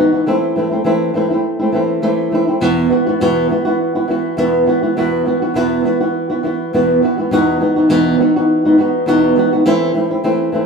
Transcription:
nylon-string guitar
Already playing: E3
0.00 B3 D#4 F#4
0.13 E3 B3 D#4 F#4
0.26 E3 A3 C4 E4
0.56 E3 A3 C4 E4
0.71 A3 C4 E4
0.84 E3 A3 C4 E4
1.14 E3 A3 C4 E4
1.30 A3 C4 E4
1.59 A3 C4 E4
1.72 E3 A3 C4 E4
2.02 E3 A3 C4 E4
2.31 E3 A3 C4 E4
2.47 A3 C4 E4
2.61 E2 B2 E3 B3 E4 F#4
2.90 E3 B3 E4 F#4
3.06 E3 B3 E4 F#4
3.21 E2 B2 E3 B3 E4 F#4
3.49 E3 B3 E4 F#4
3.65 E3 B3 E4 F#4
3.95 E3 B3 E4 F#4
4.08 E3 B3 E4 F#4
4.37 E2 B2 E3 B3 E4 F#4
4.66 E3 B3 E4 F#4
4.82 E3 B3 E4 F#4
4.97 E2 B2 E3 B3 E4 F#4
5.25 E3 B3 E4 F#4
5.42 E3 B3 E4 F#4
5.54 E2 B2 E3 B3 E4 F#4
5.84 E3 B3 E4 F#4
6.00 E3 B3 E4 F#4
6.30 E3 B3 E4 F#4
6.43 E3 B3 E4 F#4
6.73 E2 B2 E3 B3 E4 F#4
7.02 E3 B3 E4 F#4
7.18 E3 B3 E4 F#4
7.31 E2 B2 E3 B3 D#4 F#4
7.60 E3 B3 D#4 F#4
7.76 E3 B3 D#4 F#4
7.89 E2 B2 E3 B3 D#4 F#4
8.19 E3 B3 D#4 F#4
8.36 E3 B3 D#4 F#4
8.65 E3 B3 D#4 F#4
8.78 E3 B3 D#4 F#4
9.06 E2 B2 E3 B3 D#4 F#4
9.36 E3 B3 D#4 F#4
9.53 E3 B3 D#4 F#4
9.65 E3 A3 C4 E4
9.94 E3 A3 C4 E4
10.11 A3 C4 E4
10.24 E3 A3 C4 E4
10.52 E3 A3 C4 E4

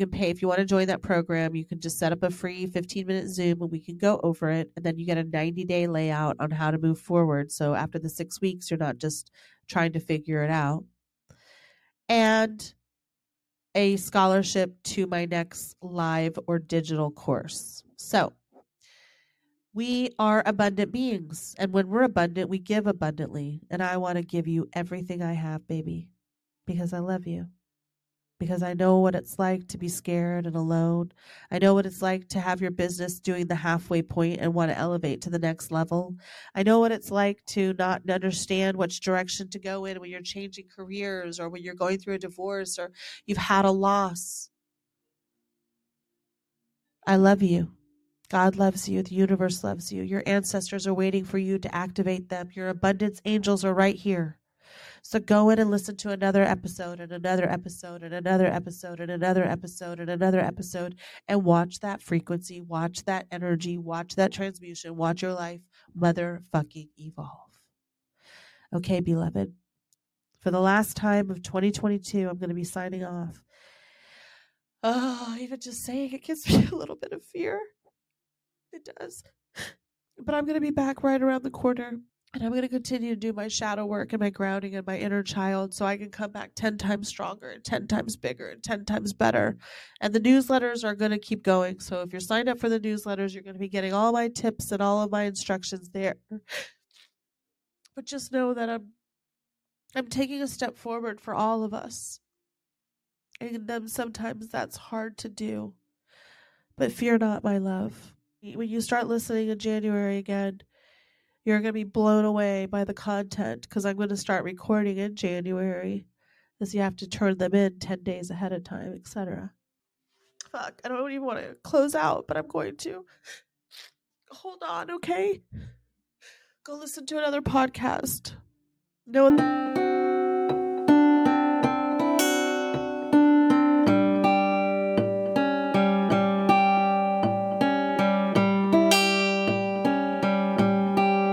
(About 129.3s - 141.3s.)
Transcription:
steel-string acoustic guitar
129.38 D2 C4
129.76 F#4
130.49 D2
130.88 D4
131.25 C4
131.63 D2 C4
131.99 E4
132.19 F#4
132.74 D2
133.13 D4
133.50 C4
133.86 A2 G3
134.24 G4
134.97 A2
135.36 C#4
135.74 G3
136.10 A2 G3
136.49 G4
137.23 A2
137.61 C#4
137.99 G3
138.35 A2 G3
138.73 E4
138.91 G4
139.47 A2
139.85 C#4
140.23 G3
140.58 A2 G3
140.97 G4

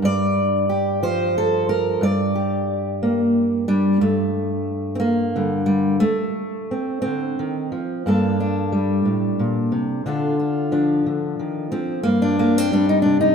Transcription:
steel-string acoustic guitar
Already playing: G3
0.02 G2 D5
0.69 G4
1.03 F3 C5
1.38 A4
1.69 A#4
2.01 G2 D5
2.35 G4
3.03 A#3
3.68 G3 D4
4.01 G2 A3
4.95 C4
5.00 A#3
5.36 D3 G3
5.66 G3
6.00 A3
6.71 C4
7.02 D3 C4
7.39 D#3
7.72 F3
8.06 G2 A#3 D4 A4
8.40 D4
8.72 G3
9.05 A2
9.39 A#2
9.72 C3
10.06 D3 D4 F4 A4
10.39 F4
10.72 F3 D4
11.06 D3
11.39 D#3
11.72 F3 C4
12.03 G2 A#3
12.22 D4
12.39 A#3
12.58 C4
12.72 G3 D4
12.89 D#4
13.02 C3 D4
13.21 D#4

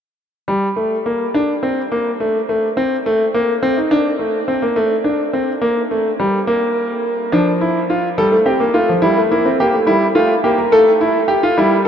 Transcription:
grand piano
0.48 G3
0.76 A3
1.06 A#3
1.34 D4
1.63 C4
1.92 A#3
2.20 A3
2.49 A3
2.77 C4
3.06 A3
3.34 A#3
3.63 C4
3.77 D#4
3.91 D4
4.19 A3
4.48 C4
4.62 A#3
4.76 A3
5.04 D4
5.33 C4
5.61 A#3
5.91 A3
6.20 G3
6.47 A#3
7.32 F3 D4
7.61 E4
7.90 F4
8.18 G3 A4
8.32 A3
8.46 C4 G4
8.60 A#3
8.74 A3 F4
8.89 F3
9.02 G3 E4
9.17 A3
9.31 A#3 E4
9.46 C4
9.60 A#3 G4
9.73 A3
9.86 G3 E4
10.15 A3 F4
10.44 A#3 G4
10.58 A#4
10.72 A3 A4
11.01 E4
11.28 G4
11.43 F4
11.58 G3 E4

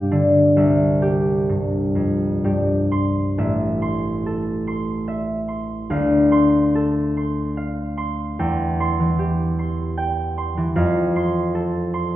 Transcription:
harp
Already playing: G2 G4 F5
0.11 D3
0.56 C2 E5
1.02 G4
1.49 G2
1.95 F2
2.44 G2 G4
2.92 C6
3.38 A1 E5
3.82 C6
4.26 A4
4.67 C6
5.08 E5
5.48 C6
5.90 D2 F5
6.32 C6
6.75 A4
7.17 C6
7.57 F5
7.97 C6
8.39 E2 G5
8.80 C6
9.00 E3
9.19 G4
9.59 C6
9.97 G5
10.38 C6
10.57 E3
10.76 F2 F5
11.16 C6
11.55 A4
11.94 C6

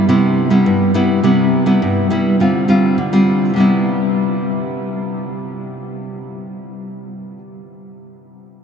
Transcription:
nylon-string guitar
0.09 C3 G3 B3 E4
0.50 G3 B3 E4
0.66 G2
0.94 G3 B3 E4
1.23 C3 G3 B3 E4
1.66 G3 B3 E4
1.82 G2
2.10 G3 B3 E4
2.40 D3 G3 C4 F4
2.68 G3 C4 F4
2.98 D3
3.13 G3 C4 F4
3.54 C3 G3
3.58 B3 E4

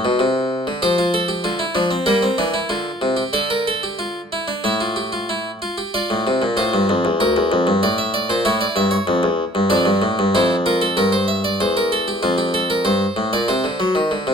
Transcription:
harpsichord
Already playing: A4
0.05 B2
0.19 C3
0.67 D3
0.82 F3 G4 C5
0.98 F4
1.14 A4
1.28 G4
1.44 D3 F4
1.59 E4
1.75 F3 D4
1.91 C4
2.06 G3 A#3 A#4
2.22 C4
2.38 E3 D4
2.54 E4
2.69 D3 F4
3.02 C3
3.17 G4
3.33 D3 A4 D5
3.50 A#4
3.67 A4
3.83 G4
3.99 F4
4.32 E4
4.48 D4
4.64 A2 E4 E5
4.81 F4
4.96 G4
5.12 F4
5.29 E4
5.62 F4
5.78 G4
5.94 F4 D5
6.10 A2
6.27 C3
6.42 A#2
6.57 A2 F4 C5
6.74 G2
6.89 F2
7.05 E2
7.20 D2 A#4
7.36 E2
7.52 F2
7.67 G2
7.83 A2 D5
7.98 E5
8.14 D5
8.30 A#2 C5
8.45 A2 E4 C#5
8.61 D5
8.76 G2 E5
8.91 C#5
9.07 F2
9.23 E2
9.55 G2
9.70 F2 D4 D5
9.85 G2
10.02 A2
10.19 G2
10.35 F2 E4 C5
10.66 F4 A#4
10.82 A4
10.97 G2 A#4
11.12 C5
11.28 E5
11.44 D5
11.60 E2 C5
11.77 A#4
11.92 A4
12.08 G4
12.23 F2 F4
12.38 G4
12.54 A4
12.70 A#4
12.85 G2 C5
13.16 A2
13.33 A#2 D5
13.48 C3 C5
13.64 D3
13.80 F#3
13.95 D#3
14.11 D3
14.27 C3

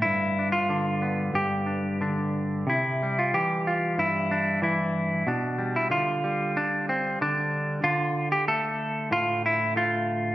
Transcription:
clean electric guitar
Already playing: D3
0.02 G2 E4
0.39 D4
0.52 F4
0.69 D3 D4
1.02 B3
1.34 G2 G4
1.66 D4
2.01 D3 D4
2.67 C3 E4
3.03 G3
3.19 F4
3.34 E3 G4
3.67 F4
3.98 G2 E4
4.31 D4
4.62 E3 E4
5.27 B2 D4
5.58 G3
5.76 E4
5.90 D3 F4
6.24 G3
6.57 D4
6.89 C4
7.21 D3 D4
7.84 D3 F4
8.32 G4
8.48 A3 A4
9.11 A2 F4
9.46 E4
9.76 A3 F4

